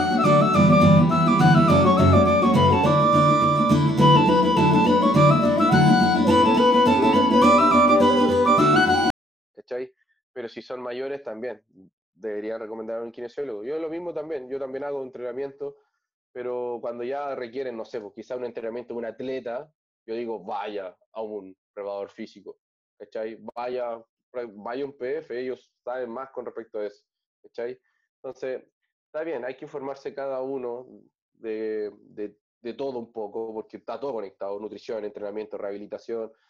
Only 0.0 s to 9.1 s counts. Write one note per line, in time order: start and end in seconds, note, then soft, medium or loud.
0.00 0.11 F#3 soft
0.00 0.12 A3 medium
0.00 0.11 D4 medium
0.00 0.20 F#5 medium
0.00 0.18 F#6 loud
0.10 0.24 A3 soft
0.10 0.24 D4 medium
0.10 0.24 F#4 medium
0.18 0.24 E5 medium
0.18 0.25 E6 medium
0.23 0.40 D3 medium
0.23 0.41 F#3 medium
0.23 0.41 A3 medium
0.23 0.40 D4 medium
0.23 0.38 F#4 medium
0.23 0.43 D5 medium
0.23 0.42 D6 loud
0.39 0.54 A3 soft
0.39 0.54 D4 medium
0.39 0.53 F#4 medium
0.39 0.53 E5 medium
0.39 0.56 E6 loud
0.53 0.70 G2 medium
0.53 0.70 D3 medium
0.53 0.70 E3 medium
0.53 0.68 G3 medium
0.53 0.68 B3 medium
0.53 0.66 E4 medium
0.53 0.68 D5 medium
0.53 0.70 D6 loud
0.67 0.80 E3 soft
0.67 0.80 G3 soft
0.67 0.81 B3 soft
0.67 0.81 E4 soft
0.67 0.96 D5 medium
0.67 0.97 D6 medium
0.80 0.98 G2 medium
0.80 0.98 D3 medium
0.80 0.98 E3 medium
0.80 0.98 G3 medium
0.80 0.98 B3 medium
0.80 0.96 E4 medium
0.97 1.08 E3 soft
0.97 1.09 G3 soft
0.97 1.11 B3 soft
0.97 1.10 E4 soft
1.09 1.27 E3 medium
1.09 1.27 G3 soft
1.09 1.26 B3 medium
1.09 1.25 E4 medium
1.09 1.26 E5 medium
1.09 1.29 E6 loud
1.26 1.39 E3 soft
1.26 1.39 G3 medium
1.26 1.40 B3 medium
1.26 1.39 E4 medium
1.26 1.42 D6 medium
1.39 1.56 G2 medium
1.39 1.56 D3 medium
1.39 1.56 E3 medium
1.39 1.56 G3 medium
1.39 1.55 B3 medium
1.39 1.53 E4 medium
1.39 1.55 F#5 medium
1.39 1.56 F#6 medium
1.54 1.69 E3 soft
1.54 1.69 G3 soft
1.54 1.69 B3 soft
1.54 1.68 E4 soft
1.54 1.71 E5 medium
1.54 1.69 E6 loud
1.68 1.85 F#2 medium
1.68 1.85 C#3 medium
1.68 1.85 F#3 medium
1.68 1.85 A3 medium
1.68 1.84 C#4 medium
1.68 1.83 F#4 medium
1.68 1.84 D5 medium
1.68 1.85 D6 loud
1.84 1.97 F#3 soft
1.84 1.98 A3 soft
1.84 1.98 C#4 soft
1.84 1.97 F#4 soft
1.84 2.00 C#5 medium
1.84 1.98 C#6 medium
1.97 2.14 F#2 medium
1.97 2.14 C#3 medium
1.97 2.14 F#3 medium
1.97 2.14 A3 medium
1.97 2.13 C#4 medium
1.97 2.12 F#4 medium
1.97 2.14 E5 medium
1.97 2.14 E6 medium
2.13 2.24 F#3 soft
2.13 2.25 A3 medium
2.13 2.27 C#4 soft
2.13 2.26 F#4 medium
2.13 2.25 D5 medium
2.13 2.24 D6 medium
2.25 2.42 F#3 medium
2.25 2.43 A3 medium
2.25 2.42 C#4 medium
2.25 2.41 D5 medium
2.25 2.44 D6 medium
2.29 2.41 F#4 medium
2.42 2.53 F#3 soft
2.42 2.54 A3 soft
2.42 2.54 C#4 medium
2.42 2.54 F#4 medium
2.42 2.57 C#5 medium
2.42 2.54 C#6 medium
2.53 2.71 F#2 medium
2.53 2.71 C#3 medium
2.53 2.71 F#3 medium
2.53 2.71 A3 medium
2.53 2.71 C#4 medium
2.53 2.69 F#4 medium
2.53 2.72 B4 medium
2.53 2.68 B5 medium
2.68 2.83 F#4 medium
2.68 2.85 A4 medium
2.68 2.74 B5 medium
2.72 2.83 F#3 soft
2.72 2.83 A3 soft
2.72 2.84 C#4 medium
2.72 2.87 A5 medium
2.83 3.00 D3 medium
2.83 3.00 A3 medium
2.83 3.00 D4 medium
2.83 2.98 E4 medium
2.83 3.70 D5 medium
2.83 3.71 D6 medium
2.99 3.13 A3 soft
2.99 3.13 D4 soft
2.99 3.12 E4 soft
3.13 3.29 D3 medium
3.13 3.29 A3 medium
3.13 3.28 D4 medium
3.13 3.27 E4 medium
3.28 3.40 A3 soft
3.28 3.41 D4 soft
3.28 3.41 E4 medium
3.40 3.57 D3 soft
3.40 3.57 A3 medium
3.40 3.56 D4 medium
3.40 3.54 E4 medium
3.56 3.69 A3 medium
3.56 3.70 D4 medium
3.56 3.69 E4 medium
3.69 3.86 D3 medium
3.69 3.87 A3 medium
3.69 3.87 D4 medium
3.69 3.85 E4 loud
3.86 3.97 A3 soft
3.86 3.98 D4 medium
3.86 3.99 E4 medium
3.97 4.15 D3 medium
3.97 4.15 F#3 medium
3.97 4.15 A3 medium
3.97 4.14 D4 medium
3.97 4.13 E4 medium
3.97 4.18 B4 medium
3.97 4.18 B5 medium
4.14 4.26 A3 soft
4.14 4.27 D4 medium
4.14 4.27 E4 medium
4.14 4.26 A4 medium
4.14 4.30 A5 medium
4.26 4.43 F#3 medium
4.26 4.44 A3 medium
4.26 4.43 D4 medium
4.26 4.41 E4 medium
4.26 4.43 B4 medium
4.26 4.43 B5 medium
4.43 4.56 A3 soft
4.43 4.57 D4 soft
4.43 4.56 E4 medium
4.43 4.53 B4 medium
4.43 4.58 B5 medium
4.54 4.73 D3 medium
4.54 4.73 F#3 medium
4.54 4.73 A3 medium
4.54 4.71 A4 medium
4.54 4.73 A5 medium
4.58 4.72 D4 medium
4.58 4.70 E4 medium
4.71 4.84 A3 medium
4.71 4.85 D4 medium
4.71 4.85 E4 medium
4.71 4.84 A4 medium
4.71 4.88 A5 medium
4.84 5.01 F#3 medium
4.84 5.02 A3 medium
4.84 5.02 D4 medium
4.84 5.00 E4 medium
4.84 5.00 B4 medium
4.84 5.04 B5 medium
5.01 5.14 A3 soft
5.01 5.14 D4 medium
5.01 5.14 E4 medium
5.01 5.13 C#5 medium
5.01 5.14 C#6 medium
5.14 5.30 D3 medium
5.14 5.31 F#3 medium
5.14 5.31 A3 medium
5.14 5.30 D4 medium
5.14 5.28 E4 medium
5.14 5.32 D5 medium
5.14 5.32 D6 loud
5.29 5.42 A3 soft
5.29 5.42 D4 soft
5.29 5.42 E4 medium
5.29 5.40 E5 medium
5.29 5.41 E6 medium
5.41 5.59 F#3 medium
5.41 5.59 A3 medium
5.41 5.58 D4 medium
5.41 5.59 D5 medium
5.41 5.43 E6 medium
5.45 5.57 E4 medium
5.57 5.71 A3 soft
5.57 5.72 D4 soft
5.57 5.71 E4 medium
5.57 5.71 E5 medium
5.57 5.72 E6 loud
5.69 5.88 D3 medium
5.69 5.88 F#3 medium
5.69 5.88 A3 medium
5.69 5.87 D4 medium
5.69 6.15 F#5 medium
5.69 6.14 F#6 loud
5.74 5.85 E4 medium
5.86 5.99 A3 soft
5.86 6.00 D4 medium
5.86 6.00 E4 medium
6.00 6.16 F#3 medium
6.00 6.17 A3 medium
6.00 6.15 D4 medium
6.00 6.13 E4 medium
6.15 6.27 A3 soft
6.15 6.28 D4 medium
6.15 6.28 E4 medium
6.24 6.44 A2 medium
6.24 6.45 A3 medium
6.24 6.44 B4 medium
6.24 6.28 C#5 medium
6.24 6.30 A5 medium
6.28 6.44 B3 medium
6.28 6.44 C#4 medium
6.28 6.42 E4 loud
6.28 6.44 B5 loud
6.43 6.56 B3 soft
6.43 6.55 C#4 soft
6.43 6.56 E4 soft
6.43 6.61 A4 medium
6.43 6.59 A5 medium
6.54 6.72 A3 medium
6.54 6.72 B3 medium
6.54 6.73 C#4 medium
6.54 6.71 E4 medium
6.54 6.72 B5 medium
6.60 6.73 B4 medium
6.72 6.86 B3 medium
6.72 6.86 C#4 soft
6.72 6.85 E4 soft
6.72 6.88 B4 medium
6.72 6.85 B5 loud
6.86 7.02 A2 medium
6.86 7.03 A3 medium
6.86 7.02 B3 medium
6.86 7.03 C#4 medium
6.86 7.01 E4 medium
6.86 6.97 A4 medium
6.86 7.01 A5 medium
6.98 7.04 G4 medium
6.98 7.14 A5 medium
7.02 7.14 B3 medium
7.02 7.13 C#4 medium
7.02 7.15 E4 medium
7.02 7.14 A4 medium
7.13 7.31 A3 medium
7.13 7.30 B3 medium
7.13 7.31 C#4 medium
7.13 7.29 E4 medium
7.13 7.21 B4 medium
7.13 7.29 B5 medium
7.29 7.40 B3 soft
7.29 7.43 E4 medium
7.29 7.46 B4 medium
7.29 7.43 B5 loud
7.33 7.42 C#4 soft
7.41 7.59 B3 medium
7.41 7.59 D4 medium
7.41 7.58 G4 medium
7.41 7.57 B4 medium
7.41 7.59 D5 medium
7.41 7.60 D6 loud
7.58 7.71 D4 soft
7.58 7.72 G4 soft
7.58 7.71 B4 medium
7.58 7.71 E5 medium
7.58 7.73 E6 loud
7.71 7.88 B3 medium
7.71 7.89 D4 medium
7.71 7.88 G4 medium
7.71 7.86 B4 medium
7.71 7.88 D5 medium
7.71 7.87 D6 loud
7.87 8.00 D4 soft
7.87 8.01 G4 medium
7.87 8.00 B4 medium
7.87 8.02 D5 medium
7.87 7.94 D6 loud
8.00 8.17 B3 medium
8.00 8.17 D4 medium
8.00 8.17 G4 medium
8.00 8.12 B4 medium
8.00 8.16 B4 medium
8.00 8.25 B5 loud
8.10 8.18 C#5 medium
8.16 8.28 D4 medium
8.16 8.29 G4 medium
8.16 8.27 B4 medium
8.16 8.30 B4 medium
8.25 8.45 B3 medium
8.25 8.30 A4 medium
8.25 8.46 B4 medium
8.30 8.46 D4 medium
8.30 8.46 G4 medium
8.30 8.44 B4 medium
8.45 8.57 D4 soft
8.45 8.59 G4 soft
8.45 8.58 B4 medium
8.45 8.59 D5 medium
8.45 8.60 D6 loud
8.57 8.74 D3 medium
8.57 8.74 A3 medium
8.57 8.75 D4 medium
8.57 8.73 E4 medium
8.57 8.75 F#4 medium
8.57 8.76 E5 medium
8.57 8.77 E6 loud
8.74 8.86 D4 soft
8.74 8.87 E4 medium
8.74 8.87 F#4 soft
8.74 8.87 F#5 medium
8.74 8.87 F#6 loud
8.86 9.03 A3 medium
8.86 9.03 D4 medium
8.86 9.02 E4 medium
8.86 9.03 F#4 medium
8.86 8.96 F#5 medium
8.86 9.10 F#6 loud
8.94 9.06 G5 medium
9.03 9.10 D4 soft
9.03 9.10 E4 soft
9.03 9.10 F#4 soft
9.03 9.10 F#5 medium